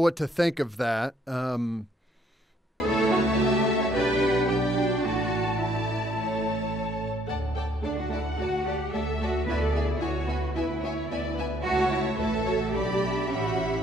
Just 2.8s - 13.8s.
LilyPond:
<<
  \new Staff \with { instrumentName = "Violin section" } { \time 4/4 \key a \mixolydian \tempo 4 = 109 << { a''2 g''4 g''4 | a''4 a''4 a''4. r8 | a''8 a''8 a''8 a''8 a''8 a''8 a''8 a''8 | gis''8 gis''8 gis''8 gis''8 gis''8 gis''8 gis''8 gis''8 |
a''4 a''4 b''4 b''4 | } \\ { e''2 d''4 d''4 | d''4 d''4 cis''4. r8 | d''8 d''8 d''8 d''8 d''8 d''8 d''8 d''8 | e''8 e''8 e''8 e''8 e''8 e''8 e''8 e''8 |
e''4 e''4 d''8 e''8 fis''4 | } >> }
  \new Staff \with { instrumentName = "Violin section" } { \time 4/4 \key a \mixolydian cis''4 e''4 d''8 fis''8 g''4 | a''2.~ a''8 r8 | fis''8 g''8 fis''2 e''4 | d''4 cis''8 b'8 b'8 cis''8 d''8 b'8 |
cis''4 b'8 cis''8 d''4 e''4 | }
  \new Staff \with { instrumentName = "Cello section" } { \time 4/4 \key a \mixolydian a'8 fis'8 g'8 a'16 cis''16 b'4 g'8 d'8 | fis'4 e'2 r4 | r4 d'16 fis'16 e'8 fis'8 g'8 a'8 fis'8 | b'16 a'16 gis'16 e'16 fis'4 e'4. r8 |
fis'8 e'8 a'4 g'4~ g'16 fis'16 e'8 | }
  \new Staff \with { instrumentName = "Viola section" } { \time 4/4 \key a \mixolydian << { e'4 fis'4 g'4 g'8 fis'8 | e'4 e'4 a'4. r8 | a'8 a'8 a'8 a'8 a'8 a'8 a'8 a'8 | e'8 e'8 e'8 e'8 e'8 e'8 e'8 e'8 |
e'4 e'8 fis'8 g'4 g'4 | } \\ { a2 d'4 d'4 | a4 a4 a4. r8 | a8 a8 a8 a8 a8 a8 a8 a8 | b8 b8 b8 b8 b8 b8 b8 b8 |
a4 a4 d'4 cis'4 | } >> }
  \new Staff \with { instrumentName = "Double bass section" } { \clef bass \time 4/4 \key a \mixolydian cis,2 b,,2 | a,,2.~ a,,8 r8 | d,4 d,4 d,4 d,4 | d,4 d,4 d,4 d,4 |
cis,4 a,,4 b,,4 a,,4 | }
>>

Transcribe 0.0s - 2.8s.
what to think of that. Um,